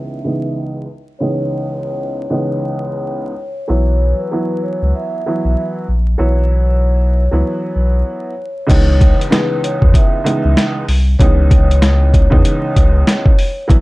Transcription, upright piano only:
0.00 0.19 C#2 medium
0.00 0.19 E3 medium
0.00 0.19 G#3 medium
0.00 0.20 B3 medium
0.00 0.20 D#4 medium
0.24 0.84 C#2 medium
0.24 0.84 E3 medium
0.24 0.84 G#3 medium
0.24 0.84 B3 medium
0.24 0.84 D#4 loud
1.20 2.22 C#2 medium
1.20 2.22 E3 medium
1.20 2.22 G#3 medium
1.20 2.23 B3 medium
1.20 2.23 D#4 loud
2.30 3.30 C#2 medium
2.30 3.31 E3 medium
2.30 3.31 G#3 medium
2.30 3.31 B3 medium
2.30 3.31 D#4 loud
3.68 4.27 E3 medium
3.68 4.27 F#3 medium
3.68 4.28 B3 medium
3.68 4.28 E4 loud
4.31 5.20 E3 medium
4.31 5.20 F#3 medium
4.31 5.20 B3 medium
4.31 5.20 E4 medium
5.26 5.85 E3 medium
5.26 5.85 F#3 medium
5.26 5.85 B3 medium
5.26 5.85 E4 medium
6.18 7.21 E3 medium
6.18 7.21 F#3 medium
6.18 7.21 B3 medium
6.18 7.22 E4 loud
7.31 8.31 E3 medium
7.31 8.31 F#3 medium
7.31 8.31 B3 medium
7.31 8.32 E4 medium
8.67 9.27 C#2 loud
8.67 9.27 E3 medium
8.67 9.27 G#3 medium
8.67 9.27 B3 medium
8.67 9.27 D#4 loud
9.30 10.19 C#2 medium
9.30 10.19 E3 medium
9.30 10.19 G#3 medium
9.30 10.20 B3 medium
9.30 10.20 D#4 loud
10.24 10.84 C#2 medium
10.24 10.84 E3 medium
10.24 10.84 G#3 medium
10.24 10.84 B3 medium
10.24 10.84 D#4 loud
11.20 12.22 C#2 loud
11.20 12.22 E3 medium
11.20 12.22 G#3 medium
11.20 12.23 B3 medium
11.20 12.23 D#4 loud
12.30 13.30 C#2 medium
12.30 13.31 E3 medium
12.30 13.31 G#3 medium
12.30 13.31 B3 medium
12.30 13.31 D#4 loud
13.68 13.81 E3 loud
13.68 13.81 F#3 medium
13.68 13.81 B3 medium
13.68 13.81 E4 loud

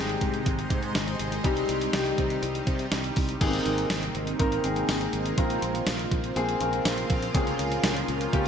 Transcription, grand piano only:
0.00 1.46 G#3 medium
0.00 1.44 C4 medium
0.00 1.45 D#4 medium
0.00 0.67 G4 medium
0.00 1.47 G#4 medium
1.44 1.79 G3 medium
1.44 1.79 C4 medium
1.44 1.79 D#4 medium
1.44 1.79 G4 medium
1.93 2.63 G3 medium
1.93 2.63 C4 medium
1.93 2.63 D#4 medium
1.93 2.63 G4 medium
3.40 4.10 A#3 medium
3.40 3.47 B3 medium
3.40 4.11 D#4 medium
3.40 4.11 G#4 medium
3.47 4.13 C4 medium
4.39 4.57 A#3 medium
4.39 4.57 C4 medium
4.39 4.57 D#4 medium
4.39 4.57 A#4 loud
4.63 5.16 A#3 medium
4.63 5.16 C4 medium
4.63 5.16 D#4 medium
4.63 5.17 G#4 medium
5.37 6.07 A#3 medium
5.37 6.07 C4 medium
5.37 6.08 F4 medium
5.37 6.08 A#4 medium
6.36 6.53 A#3 medium
6.36 6.54 C4 medium
6.36 6.54 F4 medium
6.36 6.54 G#4 loud
6.60 7.13 A#3 medium
6.60 7.13 C4 medium
6.60 7.13 F4 medium
6.60 7.13 A#4 medium
7.34 8.04 A#3 medium
7.34 8.04 C#4 medium
7.34 8.04 F4 medium
7.34 8.05 G#4 medium
8.32 8.48 A#3 medium
8.32 8.48 C#4 medium
8.32 8.48 F4 medium
8.32 8.48 G4 loud

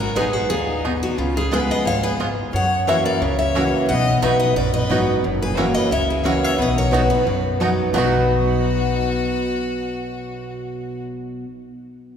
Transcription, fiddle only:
0.01 0.16 F#4 medium
0.17 0.35 D#4 medium
0.35 0.50 D#4 medium
0.51 0.98 D#4 medium
1.03 1.20 D#4 medium
1.19 1.35 C#4 medium
1.35 1.51 F4 medium
1.51 1.68 G#4 medium
1.69 1.84 B4 medium
1.85 2.02 C#5 medium
2.03 2.18 G#4 medium
2.53 2.85 C#5 medium
2.87 3.03 C#5 medium
3.05 3.20 A#4 medium
3.20 3.37 A#4 medium
3.38 3.85 C#5 medium
3.88 4.20 D#5 loud
4.23 4.39 B4 medium
4.40 4.55 B4 medium
4.57 4.73 B4 medium
4.75 5.13 B4 medium
5.42 5.60 G#4 medium
5.58 5.75 A#4 medium
5.76 5.91 B4 medium
5.91 6.08 C#5 medium
6.09 6.24 E4 medium
6.26 6.43 A#4 medium
6.41 6.58 C#5 medium
6.58 6.75 B4 medium
6.75 6.91 A#4 medium
6.93 7.09 F#4 medium
7.09 7.56 F#4 medium
7.94 11.03 F#4 medium

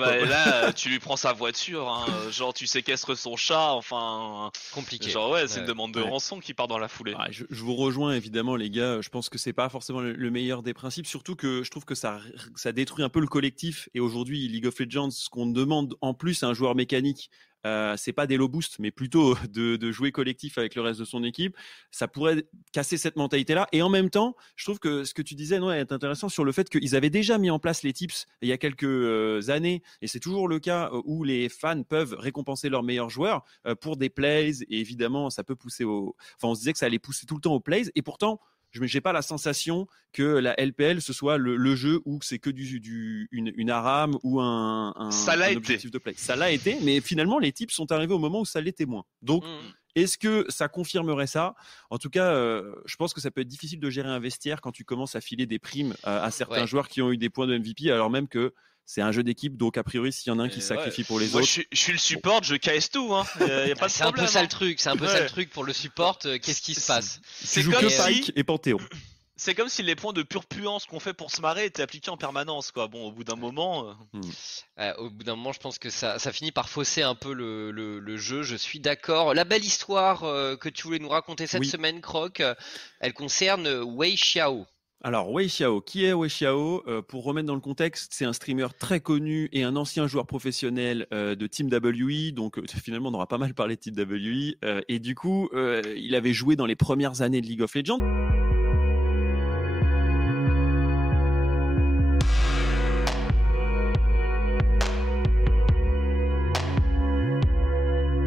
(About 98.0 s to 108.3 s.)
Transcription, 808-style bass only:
98.00 98.28 B1 medium
98.29 98.50 G#1 loud
98.51 98.72 G#1 loud
98.73 99.51 C#2 loud
99.49 99.80 F2 medium
99.82 100.27 C#2 loud
100.25 100.46 C#3 loud
100.47 101.10 C#2 loud
101.12 101.75 C#2 medium
101.77 101.98 C#2 loud
101.99 102.20 C#2 loud
102.21 103.26 G#1 loud
103.30 103.92 G#1 loud
103.95 104.57 G#1 loud
104.60 104.94 G#1 loud
104.92 105.23 B1 medium
105.25 105.46 G#1 loud
105.47 105.68 G#1 loud
105.69 106.46 C#2 loud
106.45 106.76 F2 loud
106.77 107.22 C#2 loud
107.21 107.41 C#3 loud
107.43 108.27 C#2 loud

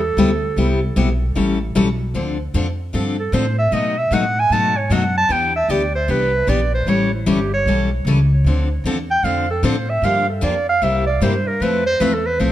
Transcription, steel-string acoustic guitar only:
0.18 0.29 C3 medium
0.18 0.29 G3 loud
0.18 0.29 B3 loud
0.18 0.29 E4 loud
0.18 0.30 G4 loud
0.57 0.79 C3 medium
0.57 0.79 G3 medium
0.57 0.79 B3 medium
0.57 0.79 E4 medium
0.57 0.79 G4 medium
0.96 1.08 C3 medium
0.96 1.08 G3 medium
0.96 1.08 B3 medium
0.96 1.08 E4 medium
0.96 1.08 G4 loud
1.35 1.57 E3 medium
1.35 1.57 G3 medium
1.35 1.58 C#4 medium
1.35 1.58 E4 medium
1.35 1.58 A4 medium
1.75 1.87 E3 medium
1.75 1.87 G3 medium
1.75 1.87 C#4 loud
1.75 1.87 E4 loud
1.75 1.87 A4 loud
2.15 2.36 D3 medium
2.15 2.36 F3 medium
2.15 2.37 C4 medium
2.15 2.37 D4 medium
2.15 2.37 A4 medium
2.54 2.66 D3 medium
2.54 2.66 F3 medium
2.54 2.66 C4 medium
2.54 2.66 D4 loud
2.54 2.66 A4 medium
2.93 3.15 D3 medium
2.93 3.15 F3 medium
2.93 3.15 C4 medium
2.93 3.16 D4 medium
2.93 3.16 A4 medium
3.33 3.44 D3 medium
3.33 3.44 F3 medium
3.33 3.45 C4 medium
3.33 3.45 D4 loud
3.33 3.45 A4 medium
3.72 3.94 B2 medium
3.72 3.94 F#3 medium
3.72 3.94 A3 medium
3.72 3.94 D#4 medium
3.72 3.94 F#4 medium
4.12 4.23 B2 medium
4.12 4.23 F#3 medium
4.12 4.24 A3 medium
4.12 4.24 D#4 loud
4.12 4.24 F#4 medium
4.52 4.73 B2 medium
4.52 4.73 F#3 medium
4.52 4.73 A3 medium
4.52 4.73 D#4 medium
4.52 4.74 F#4 medium
4.91 5.02 B2 medium
4.91 5.02 F#3 loud
4.91 5.03 A3 medium
4.91 5.03 D#4 loud
4.91 5.03 F#4 medium
5.29 5.51 E3 medium
5.29 5.52 B3 medium
5.29 5.52 D4 medium
5.29 5.52 G4 medium
5.70 5.81 E3 medium
5.70 5.81 B3 medium
5.70 5.81 D4 medium
5.70 5.81 G4 loud
6.08 6.30 E3 medium
6.08 6.30 B3 medium
6.08 6.31 D4 medium
6.08 6.31 G4 medium
6.47 6.59 E3 medium
6.47 6.59 B3 medium
6.47 6.60 D4 medium
6.47 6.60 G4 loud
6.87 7.09 E3 medium
6.87 7.09 G3 medium
6.87 7.09 C#4 medium
6.87 7.09 E4 medium
6.87 7.10 A4 medium
7.26 7.38 E3 medium
7.26 7.38 G3 medium
7.26 7.38 C#4 medium
7.26 7.39 E4 medium
7.26 7.39 A4 loud
7.67 7.88 E3 medium
7.67 7.89 G3 medium
7.67 7.89 C#4 medium
7.67 7.89 E4 medium
7.67 7.89 A4 medium
8.07 8.18 E3 medium
8.07 8.18 G3 medium
8.07 8.18 C#4 medium
8.07 8.18 E4 medium
8.07 8.18 A4 medium
8.46 8.67 D3 medium
8.46 8.67 F3 medium
8.46 8.68 C4 medium
8.46 8.68 D4 medium
8.46 8.68 A4 medium
8.86 8.96 D3 medium
8.86 8.96 F3 medium
8.86 8.97 C4 medium
8.86 8.97 D4 medium
8.86 8.97 A4 medium
9.24 9.46 D3 medium
9.24 9.46 F3 medium
9.24 9.46 C4 medium
9.24 9.46 D4 medium
9.24 9.46 A4 medium
9.63 9.75 D3 medium
9.63 9.75 F3 medium
9.63 9.75 C4 medium
9.63 9.75 D4 loud
9.63 9.75 A4 loud
10.03 10.25 D3 medium
10.03 10.25 F3 medium
10.03 10.25 A#3 medium
10.03 10.25 D4 medium
10.03 10.25 G4 medium
10.41 10.53 D3 medium
10.41 10.53 F3 medium
10.41 10.53 A#3 loud
10.41 10.54 D4 loud
10.41 10.54 G4 loud
10.82 11.03 C3 medium
10.82 11.03 G3 medium
10.82 11.04 A#3 medium
10.82 11.04 E4 medium
10.82 11.04 G4 medium
11.21 11.33 C3 loud
11.21 11.33 G3 medium
11.21 11.33 A#3 loud
11.21 11.33 E4 loud
11.21 11.33 G4 loud
11.62 11.83 F3 medium
11.62 11.83 A3 medium
11.62 11.83 C4 medium
11.62 11.83 E4 medium
11.62 11.83 A4 medium
12.00 12.11 F3 medium
12.00 12.12 A3 medium
12.00 12.12 C4 loud
12.00 12.12 E4 loud
12.00 12.12 A4 loud
12.39 12.51 F3 medium
12.39 12.51 A3 medium
12.39 12.51 C4 medium
12.39 12.51 E4 medium
12.39 12.51 A4 medium

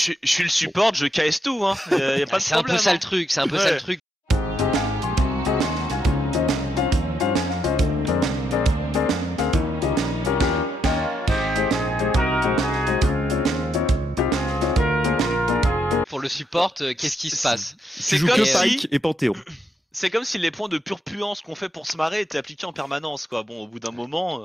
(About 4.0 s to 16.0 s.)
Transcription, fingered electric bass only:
4.31 4.55 G#1 medium
4.59 4.72 G1 medium
4.74 4.98 G#1 medium
5.03 5.16 A#1 medium
5.17 5.42 C2 medium
5.46 5.59 C#2 medium
5.62 5.86 D#2 medium
5.90 6.03 C2 medium
6.05 6.29 C#2 medium
6.33 6.46 D#2 medium
6.49 6.86 C2 medium
6.92 7.16 D#2 medium
7.21 7.34 G2 medium
7.36 7.60 F2 medium
7.64 7.77 C#2 medium
7.79 8.03 D2 loud
8.08 8.21 F2 medium
8.23 8.52 C2 medium
8.52 8.65 A#1 medium
8.66 9.03 D2 medium
9.10 9.34 F2 medium
9.39 9.51 D2 medium
9.53 9.78 D#2 loud
9.83 9.95 C#2 medium
9.97 10.26 A#1 medium
10.26 10.38 C2 medium
10.40 10.60 D#2 medium
10.84 11.03 D#2 medium
11.27 11.64 G#1 medium
11.71 12.08 A#1 medium
12.15 12.43 C2 medium
12.43 12.56 A#1 medium
12.58 12.95 C2 medium
13.02 13.39 C#2 medium
13.45 13.82 D#2 medium
13.89 14.13 C#2 medium
14.17 14.30 C2 medium
14.32 14.69 C#2 medium
14.76 15.13 D2 loud
15.19 15.56 A#1 loud
15.63 16.00 F1 medium

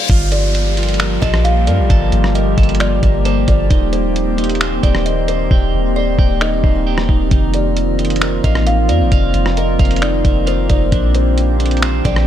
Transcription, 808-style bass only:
0.10 1.18 G1 loud
1.22 1.69 A#1 loud
1.67 1.80 G2 loud
1.79 1.89 A#1 loud
1.90 2.12 G1 loud
2.13 2.56 G1 loud
2.58 3.01 G1 loud
3.03 3.46 G1 loud
3.48 3.70 G1 loud
3.71 4.79 D#1 loud
4.83 5.48 D#1 loud
5.51 5.73 D#1 loud
5.74 6.17 D#1 loud
6.19 6.62 D#1 loud
6.64 7.07 D#1 loud
7.09 7.31 D#1 loud
7.31 8.40 F1 loud
8.44 8.91 A1 loud
8.89 9.02 F2 loud
9.01 9.11 A1 loud
9.12 9.33 F1 loud
9.34 9.78 F1 loud
9.80 10.23 F1 loud
10.25 10.68 F1 loud
10.70 10.91 F1 loud
10.92 12.01 A#1 loud
12.05 12.26 A#1 loud

